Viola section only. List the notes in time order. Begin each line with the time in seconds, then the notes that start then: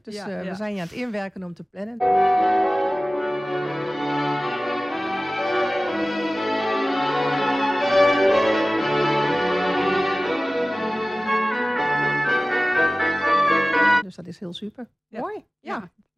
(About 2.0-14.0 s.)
2.13 G4
2.38 G4
2.63 G4
3.15 F#4
3.41 F#4
3.67 E4
3.92 D4 F#4
4.42 D4
4.90 E4
5.40 F#4
5.88 E4
6.36 C#4 A4
6.86 F#4
7.33 F#4
7.82 D4 G4
8.05 G4
8.30 E4 A4
8.78 F#4 A4
9.02 E4
9.26 D4 F#4
9.76 D4
10.26 C#4 B4
10.50 B3
10.75 A3 A4
11.77 D4 A4
12.02 D4 A4
12.27 D4 B4
12.51 D4 B4
12.75 E4 B4
13.01 E4 B4
13.25 E4 B4
13.49 E4 B4
13.73 D4 B4
13.98 D4 B4